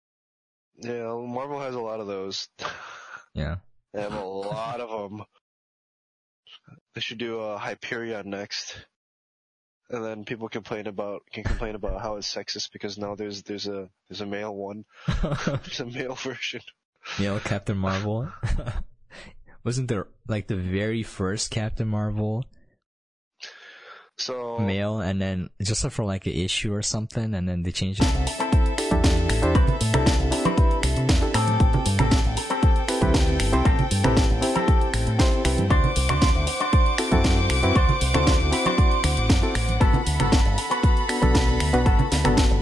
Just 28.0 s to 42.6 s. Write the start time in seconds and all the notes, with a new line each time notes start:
Already playing: A4 E5
28.01 kick, snare, closed hi-hat
28.14 C2, closed hi-hat
28.26 muted clean electric guitar stroke, open hi-hat
28.40 C4 E4 A4, closed hi-hat
28.52 kick, closed hi-hat
28.66 closed hi-hat
28.78 D4 E4 G4 A4, finger snap, open hi-hat
28.91 E2 D4 E4 G4 A4, kick, closed hi-hat, high conga
29.03 muted clean electric guitar stroke, kick, snare, closed hi-hat
29.17 muted clean electric guitar stroke, closed hi-hat
29.29 A1, finger snap, open hi-hat
29.42 E2 D4 E4 G4 C5, closed hi-hat
29.55 C2 C4 E4 B4, kick, closed hi-hat
29.67 closed hi-hat, low conga
29.81 A2, open hi-hat
29.93 C2 C4 D4 E4 G4 A4, finger snap, closed hi-hat, low conga
30.06 kick, snare, closed hi-hat
30.19 C2, closed hi-hat
30.31 C4 D4 E4 G4, muted clean electric guitar stroke, open hi-hat
30.45 C4 E4 B4, closed hi-hat, high conga
30.58 kick, closed hi-hat
30.71 closed hi-hat
30.83 C2, finger snap, open hi-hat
30.96 C3, closed hi-hat
31.09 E2, muted clean electric guitar stroke, kick, snare, closed hi-hat
31.22 D4 E4 G4 A4, muted clean electric guitar stroke, closed hi-hat
31.34 A2 C4 G4 A4 G5, finger snap, open hi-hat
31.47 closed hi-hat, high conga
31.60 A1, kick, closed hi-hat
31.73 closed hi-hat, low conga
31.86 G2, open hi-hat
31.99 A1 C4 G4 A4, finger snap, closed hi-hat, low conga
32.11 kick, snare, closed hi-hat
32.25 A1, closed hi-hat
32.37 muted clean electric guitar stroke, open hi-hat
32.50 C4 G4 A4, closed hi-hat
32.63 kick, closed hi-hat
32.76 closed hi-hat
32.88 C4 E4 G4 B4, finger snap, open hi-hat
33.01 D2 C4 E4 G4 B4, kick, closed hi-hat, high conga
33.14 muted clean electric guitar stroke, kick, snare, closed hi-hat
33.27 muted clean electric guitar stroke, closed hi-hat
33.40 G1, finger snap, open hi-hat
33.52 C2 C4 E4 G4 C5, closed hi-hat
33.65 A1 C4 G4 A4, kick, closed hi-hat
33.79 closed hi-hat, low conga
33.91 G2, open hi-hat
34.04 A1 C4 E4 G4 A4 B4, finger snap, closed hi-hat, low conga
34.17 kick, snare, closed hi-hat
34.30 A1, closed hi-hat
34.41 C4 E4 G4 C5, muted clean electric guitar stroke, open hi-hat
34.55 C4 G4 A4, closed hi-hat, high conga
34.68 kick, closed hi-hat
34.81 closed hi-hat
34.93 A1, finger snap, open hi-hat
35.07 A2, closed hi-hat
35.19 C4 E4 G4 C5, muted clean electric guitar stroke, kick, snare, closed hi-hat
35.32 muted clean electric guitar stroke, closed hi-hat
35.44 C2 C4 E4 G4 B4, finger snap, open hi-hat
35.58 G2, closed hi-hat, high conga
35.70 D2 D4 F#4 C5 F#5 D6, kick, closed hi-hat
35.84 closed hi-hat, low conga
35.96 C2, open hi-hat
36.09 D2 D4 F#4 C5, finger snap, closed hi-hat, low conga
36.22 kick, snare, closed hi-hat
36.35 D2, closed hi-hat
36.47 muted clean electric guitar stroke, open hi-hat
36.60 D4 F#4 C5, closed hi-hat
36.73 kick, closed hi-hat
36.86 closed hi-hat
36.98 C4 E4 F#4 A4, finger snap, open hi-hat
37.12 F#2 C4 E4 F#4 A4, kick, closed hi-hat, high conga
37.24 muted clean electric guitar stroke, kick, snare, closed hi-hat
37.37 muted clean electric guitar stroke, closed hi-hat
37.50 C2, finger snap, open hi-hat
37.63 F#2 C4 E4 F#4 B4, closed hi-hat
37.75 D2 D4 F#4 C5, kick, closed hi-hat
37.89 closed hi-hat, low conga
38.01 C2, open hi-hat
38.14 D2 C4 D4 E4 F#4 A4 C5, finger snap, closed hi-hat, low conga
38.27 kick, snare, closed hi-hat
38.40 D2, closed hi-hat
38.51 C4 E4 F#4 B5, muted clean electric guitar stroke, open hi-hat
38.65 D4 F#4 C5, closed hi-hat, high conga
38.78 kick, closed hi-hat
38.91 closed hi-hat
39.04 D2, finger snap, open hi-hat
39.17 A1, closed hi-hat
39.29 F#2, muted clean electric guitar stroke, kick, snare, closed hi-hat
39.42 C4 E4 F#4 A4, muted clean electric guitar stroke, closed hi-hat
39.55 A1, finger snap, open hi-hat
39.69 closed hi-hat, high conga
39.80 G1 B3 F#4 A4 B5, kick, closed hi-hat
39.93 closed hi-hat, low conga
40.06 D2, open hi-hat
40.19 G1 B3 F#4 A4, finger snap, closed hi-hat, low conga
40.32 kick, snare, closed hi-hat
40.45 G1, closed hi-hat
40.57 muted clean electric guitar stroke, open hi-hat
40.71 B3 F#4 B4, closed hi-hat
40.83 kick, closed hi-hat
40.97 closed hi-hat
41.09 B3 D4 F#4 A4, finger snap, open hi-hat
41.22 B1 B3 D4 F#4 A4, kick, closed hi-hat, high conga
41.34 muted clean electric guitar stroke, kick, snare, closed hi-hat
41.48 muted clean electric guitar stroke, closed hi-hat
41.60 D2, finger snap, open hi-hat
41.73 B1 B3 D4 F#4 B4, closed hi-hat
41.85 G1 B3 F#4 A4, kick, closed hi-hat
41.99 closed hi-hat, low conga
42.12 D2, snare, open hi-hat
42.24 G1 B3 D4 F#4 A4, finger snap, closed hi-hat, low conga
42.37 kick, snare, closed hi-hat
42.50 G1, closed hi-hat